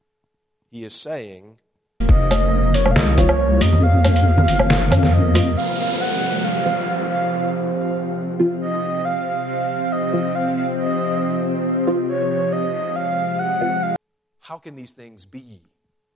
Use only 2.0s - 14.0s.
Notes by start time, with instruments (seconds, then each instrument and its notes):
Already playing: synth drone C3 F3 A#3
2.09 wobble bass F1, soft synth lead D#5, kick
2.31 closed hi-hat, high conga, low woodblock
2.74 soft synth lead C#5, open hi-hat
2.85 high conga, low woodblock
2.91 soft synth lead F5
2.96 wobble bass C2, soft synth lead D#5, snare
3.18 synth stab F3 C4 F4, soft synth lead C#5, kick, closed hi-hat, low conga
3.29 low woodblock
3.61 wobble bass F2, soft synth lead D#5, open hi-hat, high conga
3.73 low conga
3.83 soft synth lead F5
4.04 closed hi-hat, high conga, low woodblock
4.16 closed hi-hat
4.38 low conga
4.48 wobble bass F#1, open hi-hat
4.59 high conga, low woodblock
4.70 snare
4.91 wobble bass F2, closed hi-hat, low conga, low woodblock
5.03 soft synth lead F5, snare, low conga
5.13 soft synth lead D#5
5.34 synth stab F3 C4 F4, open hi-hat, high conga
5.57 synth drone C3 F3 C4, soft synth lead F5, downlifter
6.01 soft synth lead F#5
6.44 soft synth lead F5
6.65 synth stab F3 C4 F4
7.10 soft synth lead F5
8.39 synth stab F3 C4 F4
8.61 soft synth lead D#5
9.05 soft synth lead F5
9.48 soft synth lead F5
9.92 soft synth lead D#5
10.13 synth stab F3 C4 F4
10.35 soft synth lead F5
10.57 soft synth lead F5
10.78 soft synth lead D#5
11.87 synth stab F3 C4 F4
12.09 soft synth lead C#5
12.31 soft synth lead C#5
12.52 synth drone G#3, soft synth lead D#5
12.74 soft synth lead D#5
12.96 soft synth lead F5
13.39 soft synth lead F#5
13.61 synth stab F3 C4 F4
13.82 soft synth lead F5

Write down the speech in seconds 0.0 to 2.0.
He is saying,